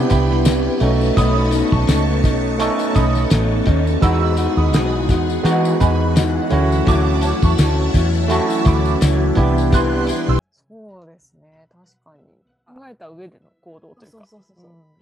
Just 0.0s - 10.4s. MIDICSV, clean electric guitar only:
0, 0, Header, 1, 2, 480
1, 0, Start_track
1, 0, Key_signature, 4, "major"
1, 0, Tempo, 713436
1, 788, Time_signature, 4, 2, 24, 8
1, 6991, End_track
2, 0, Start_track
2, 0, Title_t, "Clean electric guitar"
2, 0, Program_c, 0, 27
2, 0, Note_on_c, 0, 48, 85
2, 0, Note_on_c, 0, 55, 90
2, 0, Note_on_c, 0, 59, 88
2, 65, Note_on_c, 0, 64, 65
2, 68, Note_off_c, 0, 48, 0
2, 69, Note_off_c, 0, 55, 0
2, 70, Note_off_c, 0, 59, 0
2, 78, Note_on_c, 0, 59, 54
2, 86, Note_on_c, 0, 55, 49
2, 302, Note_off_c, 0, 55, 0
2, 304, Note_on_c, 0, 48, 59
2, 307, Note_off_c, 0, 64, 0
2, 309, Note_off_c, 0, 59, 0
2, 310, Note_on_c, 0, 55, 67
2, 318, Note_on_c, 0, 59, 71
2, 321, Note_on_c, 0, 64, 69
2, 538, Note_off_c, 0, 64, 0
2, 541, Note_on_c, 0, 63, 62
2, 546, Note_off_c, 0, 48, 0
2, 548, Note_off_c, 0, 59, 0
2, 549, Note_off_c, 0, 55, 0
2, 551, Note_on_c, 0, 61, 55
2, 562, Note_on_c, 0, 57, 49
2, 782, Note_off_c, 0, 57, 0
2, 784, Note_off_c, 0, 63, 0
2, 785, Note_on_c, 0, 47, 86
2, 789, Note_off_c, 0, 61, 0
2, 790, Note_on_c, 0, 57, 96
2, 796, Note_on_c, 0, 61, 95
2, 796, Note_on_c, 0, 63, 95
2, 1010, Note_off_c, 0, 63, 0
2, 1018, Note_on_c, 0, 63, 52
2, 1025, Note_off_c, 0, 61, 0
2, 1026, Note_off_c, 0, 47, 0
2, 1028, Note_off_c, 0, 57, 0
2, 1033, Note_on_c, 0, 61, 60
2, 1039, Note_on_c, 0, 57, 47
2, 1255, Note_on_c, 0, 47, 71
2, 1256, Note_off_c, 0, 57, 0
2, 1262, Note_off_c, 0, 63, 0
2, 1263, Note_off_c, 0, 61, 0
2, 1264, Note_on_c, 0, 57, 67
2, 1271, Note_on_c, 0, 61, 69
2, 1277, Note_on_c, 0, 63, 76
2, 1495, Note_off_c, 0, 63, 0
2, 1501, Note_off_c, 0, 47, 0
2, 1503, Note_on_c, 0, 63, 54
2, 1505, Note_off_c, 0, 57, 0
2, 1507, Note_off_c, 0, 61, 0
2, 1515, Note_on_c, 0, 61, 53
2, 1522, Note_on_c, 0, 57, 45
2, 1741, Note_off_c, 0, 57, 0
2, 1743, Note_on_c, 0, 47, 83
2, 1744, Note_off_c, 0, 61, 0
2, 1744, Note_off_c, 0, 63, 0
2, 1749, Note_on_c, 0, 57, 89
2, 1752, Note_on_c, 0, 61, 84
2, 1758, Note_on_c, 0, 63, 94
2, 1975, Note_off_c, 0, 63, 0
2, 1983, Note_on_c, 0, 63, 63
2, 1984, Note_off_c, 0, 47, 0
2, 1985, Note_off_c, 0, 61, 0
2, 1987, Note_off_c, 0, 57, 0
2, 1993, Note_on_c, 0, 61, 50
2, 2004, Note_on_c, 0, 57, 47
2, 2223, Note_off_c, 0, 57, 0
2, 2223, Note_on_c, 0, 47, 61
2, 2224, Note_off_c, 0, 63, 0
2, 2227, Note_off_c, 0, 61, 0
2, 2231, Note_on_c, 0, 57, 64
2, 2235, Note_on_c, 0, 61, 70
2, 2242, Note_on_c, 0, 63, 65
2, 2455, Note_off_c, 0, 63, 0
2, 2463, Note_on_c, 0, 63, 61
2, 2464, Note_off_c, 0, 47, 0
2, 2466, Note_off_c, 0, 61, 0
2, 2468, Note_off_c, 0, 57, 0
2, 2474, Note_on_c, 0, 61, 55
2, 2482, Note_on_c, 0, 57, 45
2, 2703, Note_on_c, 0, 52, 87
2, 2704, Note_off_c, 0, 63, 0
2, 2709, Note_off_c, 0, 57, 0
2, 2710, Note_off_c, 0, 61, 0
2, 2712, Note_on_c, 0, 56, 95
2, 2714, Note_on_c, 0, 63, 95
2, 2718, Note_on_c, 0, 66, 95
2, 2932, Note_off_c, 0, 66, 0
2, 2940, Note_on_c, 0, 66, 63
2, 2943, Note_off_c, 0, 63, 0
2, 2944, Note_off_c, 0, 52, 0
2, 2948, Note_off_c, 0, 56, 0
2, 2951, Note_on_c, 0, 63, 50
2, 2960, Note_on_c, 0, 56, 49
2, 3182, Note_off_c, 0, 66, 0
2, 3185, Note_off_c, 0, 56, 0
2, 3185, Note_on_c, 0, 52, 60
2, 3188, Note_off_c, 0, 63, 0
2, 3193, Note_on_c, 0, 56, 73
2, 3198, Note_on_c, 0, 63, 73
2, 3205, Note_on_c, 0, 66, 76
2, 3418, Note_off_c, 0, 66, 0
2, 3425, Note_off_c, 0, 52, 0
2, 3426, Note_on_c, 0, 66, 55
2, 3428, Note_off_c, 0, 63, 0
2, 3429, Note_off_c, 0, 56, 0
2, 3436, Note_on_c, 0, 63, 49
2, 3444, Note_on_c, 0, 56, 44
2, 3655, Note_off_c, 0, 56, 0
2, 3659, Note_on_c, 0, 52, 83
2, 3660, Note_off_c, 0, 63, 0
2, 3661, Note_off_c, 0, 66, 0
2, 3663, Note_on_c, 0, 56, 93
2, 3668, Note_on_c, 0, 63, 93
2, 3669, Note_on_c, 0, 66, 97
2, 3891, Note_off_c, 0, 66, 0
2, 3899, Note_on_c, 0, 66, 63
2, 3902, Note_off_c, 0, 52, 0
2, 3903, Note_off_c, 0, 63, 0
2, 3904, Note_off_c, 0, 56, 0
2, 3911, Note_on_c, 0, 63, 56
2, 3920, Note_on_c, 0, 56, 56
2, 4133, Note_off_c, 0, 56, 0
2, 4134, Note_on_c, 0, 52, 56
2, 4139, Note_off_c, 0, 63, 0
2, 4141, Note_on_c, 0, 56, 67
2, 4142, Note_off_c, 0, 66, 0
2, 4147, Note_on_c, 0, 63, 69
2, 4154, Note_on_c, 0, 66, 64
2, 4370, Note_off_c, 0, 66, 0
2, 4373, Note_on_c, 0, 64, 60
2, 4379, Note_off_c, 0, 52, 0
2, 4381, Note_off_c, 0, 63, 0
2, 4383, Note_off_c, 0, 56, 0
2, 4384, Note_on_c, 0, 61, 55
2, 4392, Note_on_c, 0, 54, 54
2, 4612, Note_off_c, 0, 54, 0
2, 4615, Note_on_c, 0, 50, 89
2, 4617, Note_off_c, 0, 61, 0
2, 4619, Note_off_c, 0, 64, 0
2, 4620, Note_on_c, 0, 54, 85
2, 4625, Note_on_c, 0, 61, 89
2, 4627, Note_on_c, 0, 64, 101
2, 4853, Note_off_c, 0, 64, 0
2, 4860, Note_off_c, 0, 50, 0
2, 4861, Note_on_c, 0, 64, 61
2, 4862, Note_off_c, 0, 54, 0
2, 4865, Note_off_c, 0, 61, 0
2, 4873, Note_on_c, 0, 61, 55
2, 4881, Note_on_c, 0, 54, 45
2, 5102, Note_on_c, 0, 50, 60
2, 5103, Note_off_c, 0, 54, 0
2, 5103, Note_off_c, 0, 64, 0
2, 5106, Note_off_c, 0, 61, 0
2, 5111, Note_on_c, 0, 54, 66
2, 5114, Note_on_c, 0, 61, 72
2, 5121, Note_on_c, 0, 64, 71
2, 5333, Note_off_c, 0, 64, 0
2, 5341, Note_on_c, 0, 64, 58
2, 5344, Note_off_c, 0, 50, 0
2, 5344, Note_off_c, 0, 61, 0
2, 5348, Note_off_c, 0, 54, 0
2, 5352, Note_on_c, 0, 61, 52
2, 5363, Note_on_c, 0, 54, 49
2, 5577, Note_off_c, 0, 54, 0
2, 5580, Note_on_c, 0, 50, 79
2, 5581, Note_off_c, 0, 61, 0
2, 5583, Note_off_c, 0, 64, 0
2, 5585, Note_on_c, 0, 54, 90
2, 5589, Note_on_c, 0, 61, 93
2, 5594, Note_on_c, 0, 64, 95
2, 5812, Note_off_c, 0, 64, 0
2, 5820, Note_off_c, 0, 61, 0
2, 5820, Note_on_c, 0, 64, 62
2, 5823, Note_off_c, 0, 50, 0
2, 5825, Note_off_c, 0, 54, 0
2, 5828, Note_on_c, 0, 61, 56
2, 5838, Note_on_c, 0, 54, 54
2, 6059, Note_off_c, 0, 54, 0
2, 6063, Note_off_c, 0, 64, 0
2, 6067, Note_off_c, 0, 61, 0
2, 6067, Note_on_c, 0, 54, 61
2, 6075, Note_on_c, 0, 61, 73
2, 6080, Note_on_c, 0, 64, 73
2, 6297, Note_off_c, 0, 64, 0
2, 6305, Note_on_c, 0, 64, 63
2, 6307, Note_off_c, 0, 54, 0
2, 6311, Note_off_c, 0, 61, 0
2, 6316, Note_on_c, 0, 59, 59
2, 6325, Note_on_c, 0, 55, 51
2, 6540, Note_off_c, 0, 55, 0
2, 6541, Note_on_c, 0, 48, 84
2, 6542, Note_off_c, 0, 59, 0
2, 6546, Note_off_c, 0, 64, 0
2, 6548, Note_on_c, 0, 55, 93
2, 6550, Note_on_c, 0, 59, 97
2, 6556, Note_on_c, 0, 64, 106
2, 6778, Note_off_c, 0, 64, 0
2, 6784, Note_off_c, 0, 48, 0
2, 6786, Note_on_c, 0, 64, 61
2, 6788, Note_off_c, 0, 55, 0
2, 6789, Note_off_c, 0, 59, 0
2, 6798, Note_on_c, 0, 59, 53
2, 6806, Note_on_c, 0, 55, 51
2, 6991, Note_off_c, 0, 55, 0
2, 6991, Note_off_c, 0, 59, 0
2, 6991, Note_off_c, 0, 64, 0
2, 6991, End_track
0, 0, End_of_file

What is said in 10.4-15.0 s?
そうですね。確かに考えた上での行動というか。そうそうそうそううん